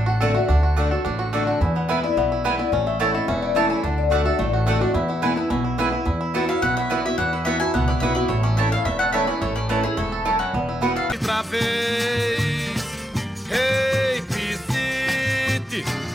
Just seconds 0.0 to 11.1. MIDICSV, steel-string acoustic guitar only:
0, 0, Header, 1, 2, 480
1, 0, Start_track
1, 0, Tempo, 278940
1, 852, Time_signature, 4, 2, 24, 8
1, 19139, End_track
2, 0, Start_track
2, 0, Title_t, "Steel-string acoustic guitar"
2, 0, Program_c, 0, 25
2, 0, Note_on_c, 0, 45, 100
2, 363, Note_on_c, 0, 50, 97
2, 378, Note_on_c, 0, 57, 98
2, 389, Note_on_c, 0, 62, 95
2, 395, Note_on_c, 0, 66, 94
2, 590, Note_off_c, 0, 66, 0
2, 605, Note_off_c, 0, 50, 0
2, 610, Note_on_c, 0, 66, 68
2, 613, Note_off_c, 0, 57, 0
2, 618, Note_off_c, 0, 62, 0
2, 644, Note_on_c, 0, 62, 51
2, 803, Note_off_c, 0, 45, 0
2, 838, Note_off_c, 0, 66, 0
2, 855, Note_off_c, 0, 62, 0
2, 860, Note_on_c, 0, 50, 89
2, 1308, Note_off_c, 0, 50, 0
2, 1329, Note_on_c, 0, 50, 82
2, 1337, Note_on_c, 0, 57, 88
2, 1346, Note_on_c, 0, 62, 83
2, 1356, Note_on_c, 0, 66, 101
2, 1561, Note_off_c, 0, 66, 0
2, 1567, Note_off_c, 0, 50, 0
2, 1572, Note_off_c, 0, 57, 0
2, 1576, Note_off_c, 0, 62, 0
2, 1581, Note_on_c, 0, 66, 66
2, 1612, Note_on_c, 0, 62, 53
2, 1803, Note_off_c, 0, 66, 0
2, 1818, Note_off_c, 0, 62, 0
2, 1820, Note_on_c, 0, 45, 102
2, 2286, Note_on_c, 0, 50, 86
2, 2303, Note_on_c, 0, 57, 95
2, 2310, Note_on_c, 0, 62, 92
2, 2314, Note_on_c, 0, 66, 101
2, 2727, Note_off_c, 0, 45, 0
2, 2744, Note_off_c, 0, 50, 0
2, 2753, Note_off_c, 0, 57, 0
2, 2756, Note_off_c, 0, 62, 0
2, 2758, Note_off_c, 0, 66, 0
2, 2782, Note_on_c, 0, 40, 89
2, 3259, Note_on_c, 0, 52, 88
2, 3273, Note_on_c, 0, 56, 85
2, 3282, Note_on_c, 0, 59, 86
2, 3287, Note_on_c, 0, 64, 78
2, 3486, Note_off_c, 0, 64, 0
2, 3491, Note_off_c, 0, 52, 0
2, 3498, Note_off_c, 0, 56, 0
2, 3502, Note_off_c, 0, 59, 0
2, 3506, Note_on_c, 0, 64, 72
2, 3544, Note_on_c, 0, 59, 55
2, 3688, Note_off_c, 0, 40, 0
2, 3724, Note_off_c, 0, 64, 0
2, 3737, Note_on_c, 0, 47, 98
2, 3743, Note_off_c, 0, 59, 0
2, 4215, Note_on_c, 0, 52, 87
2, 4232, Note_on_c, 0, 56, 90
2, 4233, Note_on_c, 0, 59, 83
2, 4248, Note_on_c, 0, 64, 96
2, 4432, Note_off_c, 0, 64, 0
2, 4448, Note_off_c, 0, 52, 0
2, 4452, Note_on_c, 0, 64, 65
2, 4457, Note_off_c, 0, 56, 0
2, 4458, Note_off_c, 0, 59, 0
2, 4489, Note_on_c, 0, 59, 58
2, 4644, Note_off_c, 0, 47, 0
2, 4676, Note_off_c, 0, 64, 0
2, 4694, Note_on_c, 0, 45, 88
2, 4695, Note_off_c, 0, 59, 0
2, 5156, Note_on_c, 0, 52, 73
2, 5177, Note_on_c, 0, 57, 93
2, 5185, Note_on_c, 0, 61, 76
2, 5189, Note_on_c, 0, 64, 95
2, 5389, Note_off_c, 0, 64, 0
2, 5398, Note_off_c, 0, 52, 0
2, 5409, Note_off_c, 0, 57, 0
2, 5409, Note_on_c, 0, 64, 59
2, 5413, Note_off_c, 0, 61, 0
2, 5448, Note_on_c, 0, 61, 51
2, 5603, Note_off_c, 0, 45, 0
2, 5634, Note_off_c, 0, 64, 0
2, 5645, Note_on_c, 0, 40, 108
2, 5653, Note_off_c, 0, 61, 0
2, 6105, Note_on_c, 0, 52, 97
2, 6119, Note_on_c, 0, 57, 90
2, 6126, Note_on_c, 0, 61, 85
2, 6137, Note_on_c, 0, 64, 91
2, 6557, Note_off_c, 0, 40, 0
2, 6571, Note_off_c, 0, 52, 0
2, 6578, Note_off_c, 0, 57, 0
2, 6582, Note_off_c, 0, 61, 0
2, 6587, Note_off_c, 0, 64, 0
2, 6602, Note_on_c, 0, 50, 97
2, 7034, Note_off_c, 0, 50, 0
2, 7055, Note_on_c, 0, 50, 86
2, 7066, Note_on_c, 0, 57, 75
2, 7081, Note_on_c, 0, 62, 90
2, 7091, Note_on_c, 0, 66, 84
2, 7287, Note_off_c, 0, 66, 0
2, 7307, Note_off_c, 0, 50, 0
2, 7307, Note_on_c, 0, 66, 69
2, 7312, Note_off_c, 0, 57, 0
2, 7319, Note_off_c, 0, 62, 0
2, 7344, Note_on_c, 0, 62, 56
2, 7542, Note_off_c, 0, 66, 0
2, 7550, Note_on_c, 0, 45, 102
2, 7560, Note_off_c, 0, 62, 0
2, 8041, Note_on_c, 0, 50, 89
2, 8048, Note_on_c, 0, 57, 113
2, 8063, Note_on_c, 0, 62, 96
2, 8069, Note_on_c, 0, 66, 106
2, 8254, Note_off_c, 0, 66, 0
2, 8275, Note_on_c, 0, 66, 76
2, 8279, Note_off_c, 0, 50, 0
2, 8282, Note_off_c, 0, 57, 0
2, 8286, Note_off_c, 0, 62, 0
2, 8307, Note_on_c, 0, 62, 57
2, 8469, Note_off_c, 0, 45, 0
2, 8505, Note_off_c, 0, 66, 0
2, 8513, Note_on_c, 0, 40, 99
2, 8521, Note_off_c, 0, 62, 0
2, 8982, Note_on_c, 0, 52, 85
2, 8997, Note_on_c, 0, 56, 91
2, 9011, Note_on_c, 0, 59, 104
2, 9025, Note_on_c, 0, 64, 97
2, 9201, Note_off_c, 0, 64, 0
2, 9222, Note_on_c, 0, 64, 72
2, 9229, Note_off_c, 0, 52, 0
2, 9236, Note_off_c, 0, 56, 0
2, 9237, Note_off_c, 0, 59, 0
2, 9257, Note_on_c, 0, 59, 52
2, 9430, Note_off_c, 0, 40, 0
2, 9458, Note_off_c, 0, 64, 0
2, 9472, Note_on_c, 0, 47, 102
2, 9476, Note_off_c, 0, 59, 0
2, 9943, Note_on_c, 0, 52, 95
2, 9957, Note_on_c, 0, 56, 85
2, 9971, Note_on_c, 0, 59, 90
2, 9982, Note_on_c, 0, 64, 109
2, 10171, Note_off_c, 0, 64, 0
2, 10190, Note_off_c, 0, 52, 0
2, 10191, Note_on_c, 0, 64, 61
2, 10197, Note_off_c, 0, 56, 0
2, 10204, Note_off_c, 0, 59, 0
2, 10226, Note_on_c, 0, 59, 57
2, 10390, Note_off_c, 0, 47, 0
2, 10418, Note_on_c, 0, 40, 98
2, 10423, Note_off_c, 0, 64, 0
2, 10440, Note_off_c, 0, 59, 0
2, 10905, Note_on_c, 0, 52, 77
2, 10921, Note_on_c, 0, 59, 78
2, 10928, Note_on_c, 0, 64, 83
2, 10936, Note_on_c, 0, 66, 101
2, 11125, Note_off_c, 0, 66, 0
2, 11146, Note_on_c, 0, 66, 69
2, 11151, Note_off_c, 0, 52, 0
2, 11159, Note_off_c, 0, 59, 0
2, 11162, Note_off_c, 0, 64, 0
2, 11184, Note_on_c, 0, 64, 56
2, 11343, Note_off_c, 0, 40, 0
2, 11381, Note_off_c, 0, 66, 0
2, 11388, Note_on_c, 0, 47, 85
2, 11400, Note_off_c, 0, 64, 0
2, 11873, Note_on_c, 0, 52, 78
2, 11891, Note_on_c, 0, 59, 89
2, 11898, Note_on_c, 0, 64, 91
2, 11909, Note_on_c, 0, 66, 101
2, 12114, Note_off_c, 0, 66, 0
2, 12115, Note_off_c, 0, 52, 0
2, 12125, Note_off_c, 0, 59, 0
2, 12128, Note_off_c, 0, 64, 0
2, 12134, Note_on_c, 0, 66, 59
2, 12160, Note_on_c, 0, 64, 54
2, 12310, Note_off_c, 0, 47, 0
2, 12356, Note_off_c, 0, 66, 0
2, 12360, Note_on_c, 0, 40, 85
2, 12368, Note_off_c, 0, 64, 0
2, 12817, Note_on_c, 0, 52, 87
2, 12838, Note_on_c, 0, 59, 82
2, 12846, Note_on_c, 0, 64, 83
2, 12853, Note_on_c, 0, 66, 90
2, 13066, Note_off_c, 0, 66, 0
2, 13069, Note_off_c, 0, 52, 0
2, 13079, Note_off_c, 0, 59, 0
2, 13083, Note_off_c, 0, 64, 0
2, 13087, Note_on_c, 0, 66, 66
2, 13117, Note_on_c, 0, 64, 50
2, 13277, Note_off_c, 0, 40, 0
2, 13313, Note_off_c, 0, 66, 0
2, 13316, Note_on_c, 0, 47, 102
2, 13328, Note_off_c, 0, 64, 0
2, 13805, Note_on_c, 0, 52, 92
2, 13824, Note_on_c, 0, 59, 88
2, 13834, Note_on_c, 0, 64, 89
2, 13845, Note_on_c, 0, 66, 91
2, 14027, Note_off_c, 0, 66, 0
2, 14044, Note_off_c, 0, 52, 0
2, 14047, Note_on_c, 0, 66, 68
2, 14053, Note_off_c, 0, 59, 0
2, 14058, Note_off_c, 0, 64, 0
2, 14081, Note_on_c, 0, 64, 54
2, 14236, Note_off_c, 0, 47, 0
2, 14274, Note_off_c, 0, 66, 0
2, 14280, Note_on_c, 0, 45, 86
2, 14291, Note_off_c, 0, 64, 0
2, 14753, Note_on_c, 0, 52, 74
2, 14768, Note_on_c, 0, 57, 82
2, 14775, Note_on_c, 0, 61, 88
2, 14792, Note_on_c, 0, 64, 98
2, 14987, Note_off_c, 0, 64, 0
2, 14998, Note_off_c, 0, 52, 0
2, 15006, Note_off_c, 0, 57, 0
2, 15007, Note_on_c, 0, 64, 66
2, 15010, Note_off_c, 0, 61, 0
2, 15046, Note_on_c, 0, 61, 48
2, 15198, Note_off_c, 0, 45, 0
2, 15235, Note_off_c, 0, 64, 0
2, 15248, Note_on_c, 0, 40, 95
2, 15254, Note_off_c, 0, 61, 0
2, 15717, Note_on_c, 0, 52, 79
2, 15727, Note_on_c, 0, 57, 89
2, 15742, Note_on_c, 0, 61, 93
2, 15745, Note_on_c, 0, 64, 101
2, 15957, Note_off_c, 0, 64, 0
2, 15962, Note_off_c, 0, 52, 0
2, 15967, Note_off_c, 0, 57, 0
2, 15974, Note_off_c, 0, 61, 0
2, 15977, Note_on_c, 0, 64, 67
2, 16010, Note_on_c, 0, 61, 54
2, 16164, Note_off_c, 0, 40, 0
2, 16201, Note_off_c, 0, 64, 0
2, 16212, Note_on_c, 0, 45, 83
2, 16217, Note_off_c, 0, 61, 0
2, 16677, Note_on_c, 0, 52, 93
2, 16698, Note_on_c, 0, 57, 87
2, 16706, Note_on_c, 0, 61, 93
2, 16713, Note_on_c, 0, 64, 83
2, 16915, Note_off_c, 0, 64, 0
2, 16922, Note_off_c, 0, 52, 0
2, 16933, Note_off_c, 0, 57, 0
2, 16936, Note_on_c, 0, 64, 62
2, 16937, Note_off_c, 0, 61, 0
2, 16975, Note_on_c, 0, 61, 51
2, 17126, Note_off_c, 0, 45, 0
2, 17161, Note_off_c, 0, 64, 0
2, 17180, Note_off_c, 0, 61, 0
2, 17180, Note_on_c, 0, 44, 89
2, 17633, Note_off_c, 0, 44, 0
2, 17665, Note_on_c, 0, 42, 90
2, 18116, Note_off_c, 0, 42, 0
2, 18147, Note_on_c, 0, 40, 83
2, 18599, Note_on_c, 0, 52, 84
2, 18614, Note_on_c, 0, 59, 86
2, 18626, Note_on_c, 0, 64, 86
2, 18628, Note_on_c, 0, 66, 91
2, 19055, Note_off_c, 0, 40, 0
2, 19064, Note_off_c, 0, 52, 0
2, 19072, Note_off_c, 0, 59, 0
2, 19078, Note_off_c, 0, 64, 0
2, 19078, Note_off_c, 0, 66, 0
2, 19139, End_track
0, 0, End_of_file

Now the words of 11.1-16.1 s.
outra vez. Hey, Piscite,